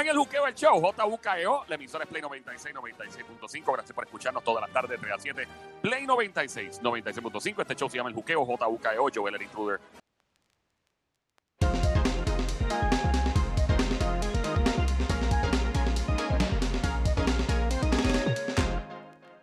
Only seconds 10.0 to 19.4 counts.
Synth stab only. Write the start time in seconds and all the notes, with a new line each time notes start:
11.62 G#3 D#4 F4 C5
11.95 G#3 D#4 F4 C5
12.27 G#3 D#4 F4 D#5
12.70 G#3 D#4 F4 D#5
13.35 G#3 D#4 F4 C5
13.69 G#3 D#4 F4 C5
14.00 G#3 D#4 F4 D#5
14.44 G#3 D#4 F4 D#5
15.09 C#4 G#4 A#4 F5
15.43 C#4 G#4 A#4 F5
15.74 C#4 G#4 A#4 G#5
16.18 C#4 G#4 A#4 G#5
16.83 C#4 G#4 A#4 F5
17.17 C#4 G#4 A#4 F5
17.48 C#4 G#4 A#4 G#5
17.92 C#4 G#4 A#4 G#5
18.57 G#3 D#4 F4 C5